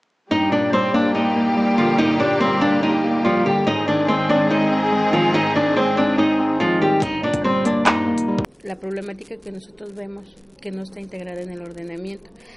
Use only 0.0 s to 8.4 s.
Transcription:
0.31 1.36 G2 medium
0.31 3.63 A#2 medium
0.31 3.63 G3 medium
0.31 3.63 A#3 medium
0.31 0.50 D#4 loud
0.31 3.63 G4 medium
0.31 0.50 D#5 medium
0.52 1.57 A#2 medium
0.52 0.71 D4 medium
0.52 0.71 D5 medium
0.73 1.56 G3 medium
0.73 0.92 C4 medium
0.73 0.92 C5 medium
0.94 1.35 A#3 medium
0.94 1.13 D4 medium
0.94 1.14 D5 medium
1.15 1.74 D#4 medium
1.15 1.74 D#5 medium
1.36 2.41 A#3 medium
1.57 2.40 G3 medium
1.78 2.83 D3 medium
1.78 1.97 F3 medium
1.78 1.97 F4 medium
1.98 3.04 G2 medium
1.98 2.18 D#4 loud
1.98 2.18 D#5 medium
2.20 3.25 A#2 medium
2.20 2.39 D4 medium
2.20 2.39 D5 medium
2.40 3.23 G3 medium
2.40 2.60 C4 medium
2.40 2.60 C5 medium
2.61 3.03 A#3 medium
2.61 2.80 D4 medium
2.61 2.81 D5 medium
2.83 3.22 D#4 medium
2.83 3.23 D#5 medium
3.04 3.67 A#3 medium
3.25 3.44 F3 medium
3.25 3.67 G3 medium
3.25 3.44 F4 medium
3.46 3.67 D3 medium
3.46 3.65 G3 medium
3.46 3.65 G4 medium
3.66 4.71 G#2 medium
3.66 6.99 D#3 medium
3.66 6.99 G#3 medium
3.66 6.99 C4 medium
3.66 3.86 D#4 loud
3.66 6.99 G#4 medium
3.66 3.86 D#5 medium
3.88 4.92 D#3 medium
3.88 4.07 D4 medium
3.88 4.07 D5 medium
4.08 4.91 G#3 medium
4.08 4.27 C4 medium
4.08 4.28 C5 medium
4.29 4.70 C4 medium
4.29 4.48 D4 medium
4.29 4.49 D5 medium
4.50 5.55 D#4 loud
4.50 5.10 D#4 medium
4.50 5.10 D#5 medium
4.71 5.76 C4 medium
4.92 5.75 G#3 medium
5.13 5.54 D#3 medium
5.13 5.33 F3 medium
5.13 5.32 F4 medium
5.34 6.39 G#2 medium
5.34 5.53 D#4 loud
5.34 5.54 D#5 medium
5.55 6.60 D#3 medium
5.55 5.75 D4 medium
5.55 5.75 D5 medium
5.76 6.59 G#3 medium
5.76 5.95 C4 medium
5.76 5.96 C5 medium
5.97 6.38 C4 medium
5.97 6.16 D4 medium
5.97 6.17 D5 medium
6.18 6.58 D#4 medium
6.18 7.02 D#4 loud
6.18 6.58 D#5 medium
6.39 7.02 C4 medium
6.60 6.80 F3 medium
6.60 7.02 G#3 medium
6.60 6.79 F4 medium
6.81 7.02 D#3 medium
6.81 7.01 G3 medium
6.81 7.00 G4 medium
7.02 7.32 G1 loud
7.02 8.07 G2 medium
7.02 7.21 D#4 loud
7.02 7.22 D#5 medium
7.02 kick loud
7.02 closed hi-hat medium
7.23 8.28 A#2 medium
7.23 7.42 D4 medium
7.23 7.43 D5 medium
7.34 7.88 G1 loud
7.34 kick medium
7.34 closed hi-hat medium
7.44 8.27 G3 medium
7.44 7.63 C4 medium
7.44 7.64 C5 medium
7.65 8.06 A#3 medium
7.65 7.84 D4 medium
7.65 7.85 D5 medium
7.65 closed hi-hat medium
7.86 8.14 G2 loud
7.86 8.45 D#4 medium
7.86 8.45 D#5 medium
7.86 clap loud
7.86 closed hi-hat medium
8.07 8.45 A#3 medium
8.12 8.37 G1 loud
8.18 closed hi-hat medium
8.28 8.45 G3 medium
8.38 8.45 G1 loud
8.38 kick medium

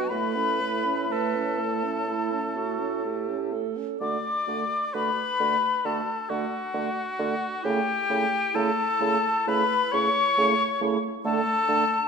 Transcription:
0.00 0.10 F#4 medium
0.00 0.12 F#5 medium
0.10 3.64 A2 medium
0.10 0.37 A3 medium
0.10 0.38 E4 medium
0.10 1.13 B4 medium
0.10 1.13 B5 loud
0.36 0.62 C#4 soft
0.36 0.63 A4 soft
0.60 0.87 A3 soft
0.60 0.88 E4 soft
0.85 1.10 C#4 soft
0.85 1.10 A4 medium
1.10 1.37 A3 medium
1.10 3.53 A4 medium
1.10 1.61 B4 medium
1.10 3.53 A5 medium
1.36 1.61 C#4 soft
1.59 1.85 A3 medium
1.59 2.10 A4 medium
1.84 2.07 C#4 soft
2.08 2.33 A3 soft
2.08 2.42 E4 medium
2.31 2.58 C#4 soft
2.56 2.81 A3 soft
2.56 3.06 F#4 medium
2.79 3.04 C#4 soft
3.04 3.30 A3 soft
3.04 3.55 G4 medium
3.28 3.54 C#4 soft
3.53 3.78 A3 soft
3.53 4.01 A4 medium
3.77 4.00 C#4 soft
4.00 4.17 D3 medium
4.00 4.16 A3 medium
4.00 4.17 F#4 soft
4.00 4.95 D5 medium
4.00 4.90 D6 medium
4.47 4.64 D3 soft
4.47 4.63 A3 soft
4.47 4.63 F#4 soft
4.94 5.10 D3 medium
4.94 5.10 A3 soft
4.94 5.10 F#4 soft
4.94 5.87 B4 medium
4.94 5.87 B5 loud
5.40 5.56 D3 medium
5.40 5.56 A3 medium
5.40 5.56 F#4 soft
5.85 6.01 D3 medium
5.85 6.01 A3 soft
5.85 6.02 F#4 soft
5.85 6.31 A4 medium
5.85 6.29 A5 medium
6.29 6.45 D3 medium
6.29 6.46 A3 soft
6.29 6.45 F#4 medium
6.29 7.65 F#4 medium
6.29 7.62 F#5 medium
6.74 6.90 D3 medium
6.74 6.90 A3 soft
6.74 6.90 F#4 medium
7.19 7.35 D3 medium
7.19 7.35 A3 medium
7.19 7.35 F#4 medium
7.63 7.81 C#3 medium
7.63 7.81 A3 medium
7.63 7.79 E4 medium
7.63 8.57 G4 medium
7.63 8.57 G5 loud
8.09 8.26 C#3 medium
8.09 8.26 A3 medium
8.09 8.25 E4 medium
8.54 8.71 C#3 medium
8.54 8.71 A3 medium
8.54 8.70 E4 medium
8.54 9.47 A4 medium
8.54 9.51 A5 loud
9.00 9.17 C#3 medium
9.00 9.16 A3 medium
9.00 9.16 E4 medium
9.46 9.63 C#3 medium
9.46 9.63 A3 medium
9.46 9.62 E4 medium
9.46 9.93 B4 medium
9.46 9.96 B5 loud
9.92 10.09 C#3 medium
9.92 10.09 A3 medium
9.92 10.09 E4 medium
9.92 10.99 C#5 medium
9.92 11.00 C#6 loud
10.38 10.54 C#3 medium
10.38 10.54 A3 medium
10.38 10.55 E4 medium
10.81 10.98 C#3 medium
10.81 10.97 A3 medium
10.81 10.98 E4 medium
11.25 11.41 D3 medium
11.25 11.41 A3 medium
11.25 11.42 D4 medium
11.25 12.07 A4 loud
11.25 12.07 A5 loud
11.68 11.84 D3 medium
11.68 11.85 A3 medium
11.68 11.85 D4 medium

